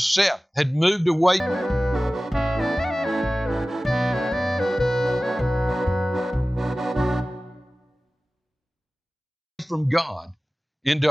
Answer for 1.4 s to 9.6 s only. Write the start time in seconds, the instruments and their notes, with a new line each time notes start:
Already playing: upright bass F#2, trumpet B3
1.47 accordion F#3 B3 D4 F#4 B4, trumpet G3, clarinet B4
1.55 trumpet A3, clarinet C#5
1.62 trumpet G3, clarinet B4
1.70 upright bass B1
1.91 accordion F#3 B3 D4 F#4 B4
1.95 trumpet F#3, clarinet A4
2.11 accordion F#3 B3 D4 F#4 B4
2.32 upright bass A1, trumpet C#4, clarinet E5
2.55 accordion E3 A3 C#4 E4 A4
2.59 trumpet B3, clarinet D5
2.77 upright bass E2, trumpet C#4, clarinet E5
2.84 trumpet D4, clarinet F#5
2.91 clarinet E5
2.95 trumpet C#4
3.03 accordion E3 A3 C#4 E4 A4, trumpet A3, clarinet C#5
3.23 upright bass A1
3.46 accordion E3 A3 C#4 E4 A4, trumpet G3, clarinet B4
3.65 accordion E3 A3 C#4 E4 A4
3.85 upright bass B1, trumpet B3, clarinet D5
4.09 accordion F#3 B3 D4 F#4 B4
4.13 trumpet A3, clarinet C#5
4.31 upright bass F#2, trumpet B3, clarinet D5
4.57 accordion F#3 B3 D4 F#4 B4, trumpet G3, clarinet B4
4.78 upright bass B1, trumpet F#3, clarinet B4
5.02 accordion F#3 B3 D4 F#4 B4
5.21 accordion F#3 B3 D4 F#4 B4, trumpet A3, clarinet C#5
5.39 upright bass B1, trumpet F#3, clarinet B4
5.65 accordion F#3 B3 D4 F#4 B4
5.87 upright bass F#2
6.11 accordion F#3 B3 D4 F#4 B4
6.33 upright bass B1
6.55 accordion F#3 B3 D4 F#4 B4
6.75 accordion F#3 B3 D4 F#4 B4
6.94 upright bass B1, accordion F#3 B3 D4 F#4, trumpet D4, clarinet F#4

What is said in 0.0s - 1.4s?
Seth had moved away